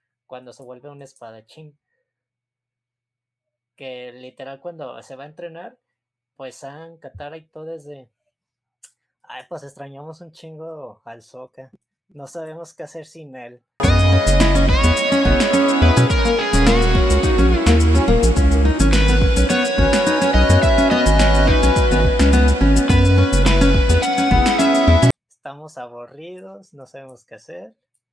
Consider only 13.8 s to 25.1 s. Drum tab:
SH |xx-xxx-xxx-xxx-x|xx-xxx-xxx-xxx-x|xx-xxx-xxx-xxx-x|xx-xxx-xxx-xxx-x|
SD |----o------o----|----o------o----|----o------o----|----o------o----|
BD |o-----o---o-----|o-----o-o-------|o-----o---o-----|o-----o-o-o-----|

SH |xx-xxx-xxx-xxx-x|
SD |----o------o----|
BD |o-----o---o-----|